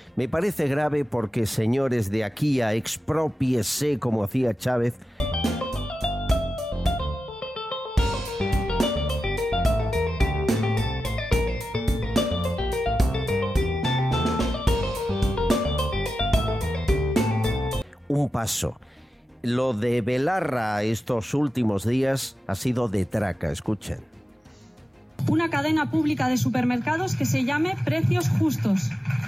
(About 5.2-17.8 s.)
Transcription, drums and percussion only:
5.44 snare, closed hi-hat
5.73 closed hi-hat
6.01 closed hi-hat
6.29 kick, closed hi-hat
6.58 closed hi-hat
6.86 kick, closed hi-hat
7.97 kick, crash
8.25 closed hi-hat
8.52 kick, closed hi-hat
8.80 snare, closed hi-hat
9.09 closed hi-hat
9.37 closed hi-hat
9.65 kick, closed hi-hat
9.93 closed hi-hat
10.20 kick, closed hi-hat
10.49 snare, closed hi-hat
10.77 closed hi-hat
11.05 closed hi-hat
11.32 kick, closed hi-hat
11.61 closed hi-hat
11.88 kick, closed hi-hat
12.16 snare, closed hi-hat
12.44 closed hi-hat
12.72 closed hi-hat
13.00 kick, closed hi-hat
13.27 closed hi-hat
13.55 kick, closed hi-hat
13.83 snare
14.11 snare
14.25 snare
14.39 snare
14.67 kick, closed hi-hat, crash
14.95 closed hi-hat
15.22 kick, closed hi-hat
15.50 snare, closed hi-hat
15.78 closed hi-hat
16.06 closed hi-hat
16.33 kick, closed hi-hat
16.61 closed hi-hat
16.88 kick, closed hi-hat
17.16 snare, closed hi-hat
17.44 closed hi-hat
17.71 closed hi-hat

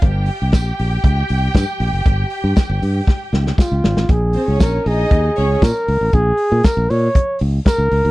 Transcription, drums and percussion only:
0.02 kick, closed hi-hat
0.26 open hi-hat
0.52 kick, snare, closed hi-hat, tambourine
0.79 open hi-hat
1.04 kick, closed hi-hat
1.29 open hi-hat
1.55 kick, snare, closed hi-hat, tambourine
1.81 open hi-hat
2.06 kick, closed hi-hat
2.30 open hi-hat
2.56 kick, snare, closed hi-hat, tambourine
2.83 open hi-hat
3.07 kick, snare
3.34 snare
3.47 snare
3.58 kick, snare, tambourine
3.84 snare
3.97 snare
4.09 kick, closed hi-hat
4.33 open hi-hat
4.60 kick, snare, closed hi-hat, tambourine
4.87 open hi-hat
5.11 kick, closed hi-hat
5.36 open hi-hat
5.62 kick, snare, closed hi-hat, tambourine
5.88 open hi-hat
6.13 kick, closed hi-hat
6.37 open hi-hat
6.64 kick, snare, closed hi-hat, tambourine
6.90 open hi-hat
7.15 kick, closed hi-hat
7.39 open hi-hat
7.66 kick, snare, closed hi-hat, tambourine
7.92 open hi-hat

